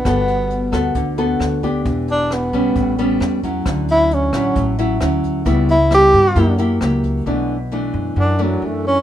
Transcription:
<<
  \new Staff \with { instrumentName = "Tenor saxophone" } { \time 4/4 \key d \major \tempo 4 = 133 b2 r2 | r8 d'8 b4. r4. | r8 e'8 cis'4. r4. | r8 e'8 g'4. r4. |
\key b \minor r2 d'8 fis8 a8 cis'8 | }
  \new Staff \with { instrumentName = "Nylon-string guitar" } { \time 4/4 \key d \major << { <b fis' a'>4. <b fis' a'>4 <b fis' a'>4 <b d' g'>8~ | <b d' g'>4. <g b cis'>4 <g b cis'>4 <fis cis' e'>8~ | <fis cis' e'>4. <fis cis' e'>4 <fis cis' e'>8 <fis cis' e'>4 | <g b e'>8 r8 <g b e'>8 r8 <ais e' g'>8 <ais e' g'>8 <ais e' g'>4 |
\key b \minor <e a d'>8 r8 <e a d'>4. <e a d'>4. | } \\ { g2 d2 | e2 a,2 | d2 a,2 | cis2 fis2 |
b,2 fis,2 | } >> }
  \new Staff \with { instrumentName = "Upright bass" } { \clef bass \time 4/4 \key d \major g,,4. d,8 d,4 d,4 | e,,4. b,,8 a,,4 e,4 | d,4. a,,8 a,,4 d,4 | cis,4. g,8 fis,4 cis,4 |
\key b \minor b,,4. fis,8 fis,4 fis,4 | }
  \new DrumStaff \with { instrumentName = "Drums" } \drummode { \time 4/4 <hh bd ss>8 hh8 hh8 <hh bd ss>8 <hh bd>8 hh8 <hh ss>8 <hh bd>8 | <hh bd>8 hh8 <hh ss>8 <hh bd>8 <hh bd>8 hh8 <hh ss>8 <hh bd>8 | <hh bd ss>8 hh8 hh8 <hh bd ss>8 <hh bd>8 hh8 <hh ss>8 <hh bd>8 | <hh bd>8 hh8 <hh ss>8 <hh bd>8 <hh bd>8 hh8 <hh ss>8 <hh bd>8 |
r4 r4 r4 r4 | }
>>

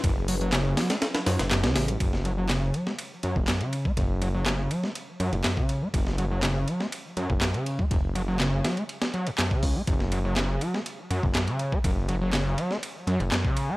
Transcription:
<<
  \new Staff \with { instrumentName = "Analog synth pad" } { \time 4/4 \key fis \minor \tempo 4 = 122 <fis cis' e' gis' b'>1 | r1 | r1 | r1 |
r1 | r1 | r1 | }
  \new Staff \with { instrumentName = "Acid bass" } { \clef bass \time 4/4 \key fis \minor fis,16 r16 fis16 fis16 cis8 fis16 a16 r8 fis16 fis,16 fis,16 cis8 a16 | fis,16 r16 fis16 fis16 cis8 fis16 a16 r8 fis16 fis,16 fis,16 cis8 a16 | fis,16 r16 fis16 fis16 cis8 fis16 a16 r8 fis16 fis,16 fis,16 cis8 a16 | fis,16 r16 fis16 fis16 cis8 fis16 a16 r8 fis16 fis,16 fis,16 cis8 a16 |
fis,16 r16 fis16 fis16 cis8 fis16 a16 r8 fis16 fis,16 fis,16 cis8 a16 | fis,16 r16 fis16 fis16 cis8 fis16 a16 r8 fis16 fis,16 fis,16 cis8 a16 | fis,16 r16 fis16 fis16 cis8 fis16 a16 r8 fis16 fis,16 fis,16 cis8 a16 | }
  \new Staff \with { instrumentName = "Detuned saw bass" } { \clef bass \time 4/4 \key fis \minor fis,,4. r4 fis,16 fis,,8 cis,16 a,,8 | fis,,4. r4 fis,16 fis,,16 r4 | fis,,4. r4 fis,16 fis,,16 r4 | fis,,4. r4 fis,16 fis,,16 r4 |
fis,,4. r2 cis,16 r16 | fis,,4. r4 fis,16 fis,,16 r4 | fis,,4. r4 fis,16 fis,,16 r4 | }
  \new DrumStaff \with { instrumentName = "Drums" } \drummode { \time 4/4 <hh bd cymr>8 <hho cymr>16 hh16 <hc hh cymr sn>8 <hho cymr sn>16 <hh cymr sn>16 <hh cymr sn>16 <cymr sn>16 <hho cymr sn>16 <hh cymr sn>16 <hc hh cymr sn>16 <cymr sn>16 <hho cymr sn>16 <hh cymr>16 | <bd cymr>16 sn16 cymr8 <hc cymr sn>8 cymr16 sn16 cymr8 cymr16 bd16 <hc cymr sn>16 cymr16 cymr16 bd16 | <bd cymr>8 cymr8 <hc cymr sn>8 cymr16 sn16 cymr8 cymr16 cymr16 <hc cymr sn>16 bd16 cymr8 | <bd cymr>16 sn16 cymr8 <hc cymr sn>8 cymr16 sn16 cymr8 cymr16 bd16 <hc cymr sn>16 cymr16 cymr16 bd16 |
<bd cymr>8 cymr8 <hc cymr sn>8 <cymr sn>16 cymr16 cymr16 <cymr sn>16 cymr16 cymr16 <hc cymr sn>16 bd16 <hho bd>8 | <bd cymr>16 sn16 cymr8 <hc cymr sn>8 cymr16 sn16 cymr8 cymr16 bd16 <hc cymr sn>16 cymr16 cymr16 bd16 | <bd cymr>8 cymr8 <hc cymr sn>8 cymr16 sn16 cymr8 cymr16 cymr16 <hc cymr sn>16 bd16 cymr8 | }
>>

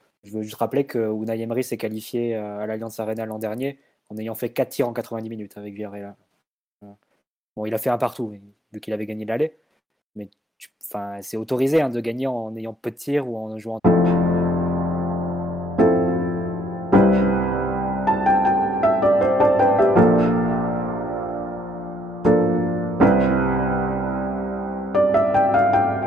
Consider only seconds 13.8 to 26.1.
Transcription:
<<
  \new Staff \with { instrumentName = "Felt piano" } { \time 4/4 \key c \major \tempo 4 = 79 << { r1 | r4. a''16 g''16 g''8 e''16 d''16 c''16 <c'' d'' a''>16 <b' g''>16 <g' e''>16~ | <g' e''>16 r2. r8. | r2 r8 d''16 e''16 g''16 f''16 g''8 | } \\ { <f c' e' a'>2~ <f c' e' a'>8 <f c' e' a'>4. | <g c' e' b'>1 | <f bes d' a'>2. <f bes d' a'>4 | <g c' e' b'>1 | } >> }
  \new Staff \with { instrumentName = "Felt piano" } { \clef bass \time 4/4 \key c \major <f,, f,>1 | <c, c>1 | <bes,, bes,>1 | <c, c>1 | }
>>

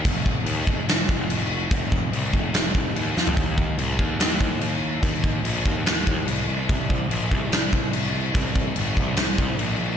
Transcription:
<<
  \new Staff \with { instrumentName = "Picked electric bass" } { \clef bass \time 4/4 \key c \minor \tempo 4 = 145 f,,4 ees,8 f,,8 f,,8 f,,8 f,,4 | f,,4 c,8 f,,8 f,,8 f,,8 ees,8 f,8 | ees,4 c,8 ees,8 ees,8 ees,8 ees,4 | ees,4 bes,,8 ees,8 ees,8 ees,8 c,8 c,8 |
c,4 bes,,8 c,8 c,8 c,8 c,4 | c,4 g,,8 c,8 c,8 c,8 bes,,8 bes,,8 | }
  \new DrumStaff \with { instrumentName = "Drums" } \drummode { \time 4/4 <cymc bd>8 bd8 cymc8 bd8 <cymc sn>8 bd8 cymc4 | <cymc bd>8 bd8 cymc8 bd8 <cymc sn>8 bd8 cymc8 sn16 tomfh16 | <cymc bd>8 bd8 cymc8 bd8 <cymc sn>8 bd8 cymc4 | <cymc bd>8 bd8 cymc8 bd8 <cymc sn>8 bd8 cymc4 |
<cymc bd>8 bd8 cymc8 bd8 <cymc sn>8 bd8 cymc4 | <cymc bd>8 bd8 cymc8 bd8 <cymc sn>8 bd8 cymc4 | }
>>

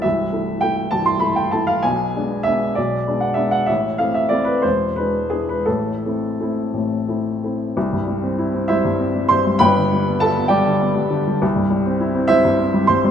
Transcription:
<<
  \new Staff \with { instrumentName = "Upright piano" } { \time 6/8 \key a \minor \tempo 4. = 65 e''4 g''8 a''16 c'''16 b''16 g''16 a''16 f''16 | gis''4 e''8 d''8. fis''16 e''16 fis''16 | e''8 f''16 e''16 d''16 b'16 c''8 b'8 gis'16 b'16 | a'4. r4. |
\key c \major r4. <e' c'' e''>4 <c'' c'''>8 | <b' g'' b''>4 <a' a''>8 <g' d'' g''>4. | r4. <e' c'' e''>4 <c'' c'''>8 | }
  \new Staff \with { instrumentName = "Upright piano" } { \time 6/8 \key a \minor <c,, c,>8 <a e'>8 <a e'>8 <c,, c,>8 <a e'>8 <a e'>8 | <b,, b,>8 <gis b d'>8 <gis b d'>8 <b,, b,>8 <gis b d'>8 <gis b d'>8 | <a,, a,>8 <a c' e'>8 <a c' e'>8 <e,, e,>8 <gis d' e'>8 <gis d' e'>8 | <a,, a,>8 <a c' e'>8 <a c' e'>8 <a,, a,>8 <a c' e'>8 <a c' e'>8 |
\key c \major c,16 g,16 g16 c'16 e'16 c'16 g16 g,16 c'16 g16 g,16 g16 | <g,, g,>16 d16 g16 b16 f'16 b16 g16 d16 b16 g16 d16 g16 | c,16 g,16 g16 c'16 e'16 c'16 g16 g,16 c'16 g16 g,16 g16 | }
>>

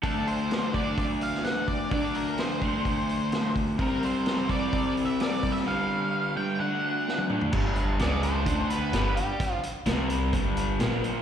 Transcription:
<<
  \new Staff \with { instrumentName = "Lead electric guitar" } { \time 4/4 \key d \dorian \tempo 4 = 128 a'8 c''4 d''8 d''8 f''8 fis''8 d''8 | d''8 bes'8 c''2~ c''8 r8 | bes'8 c''4 d''8~ \tuplet 3/2 { d''8. r16 e''8 d''4 e''8 } | f''4. g''8 fis''4. r8 |
r4 d''8 c''4 b'4 g'8~ | g'8 r2. r8 | }
  \new Staff \with { instrumentName = "Lead electric guitar" } { \time 4/4 \key d \dorian r1 | r1 | r1 | r1 |
r4 gis'8 d'4 b4 g8~ | g8 r2. r8 | }
  \new Staff \with { instrumentName = "Overdriven electric guitar" } { \clef bass \time 4/4 \key d \dorian <d a d'>4. <d a d'>2~ <d a d'>8 | <d a d'>4. <d a d'>2~ <d a d'>8 | <c g c'>4. <c g c'>2~ <c g c'>8 | <g, d g>4. <g, d g>8 <d a d'>4. <d a d'>8 |
<g, d g>4 <cis gis cis'>4 <d a d'>4 <g, d g>8 r8 | r4 <c g c'>4 <g, d g>4 <bes, f bes>4 | }
  \new Staff \with { instrumentName = "Upright bass" } { \clef bass \time 4/4 \key d \dorian r1 | r1 | r1 | r1 |
g,,4 cis,4 d,4 g,,8 r8 | r4 c,4 g,,4 bes,,4 | }
  \new DrumStaff \with { instrumentName = "Drums" } \drummode { \time 4/4 <hho bd>8 hho8 <hho sn>8 <hho bd>8 <hho bd>8 hho16 sn16 <hho sn>8 <hho bd>8 | <hho bd>8 hho8 <hho sn>8 <hho bd>8 <hho bd>8 hho8 <hho sn>8 <hho bd>8 | <hho bd>8 hho8 <hho sn>8 <hho bd>8 <hho bd>8 hho8 <hho sn>8 <hho bd>16 sn16 | r4 r4 r4 sn16 tommh16 toml16 tomfh16 |
<cymc bd>8 hh8 <hh sn>8 hh8 <hh bd>8 hh8 <hh sn>8 hh8 | <hh bd>8 hh8 <hh sn>8 hh8 <hh bd>8 hh8 <hh sn>8 hh8 | }
>>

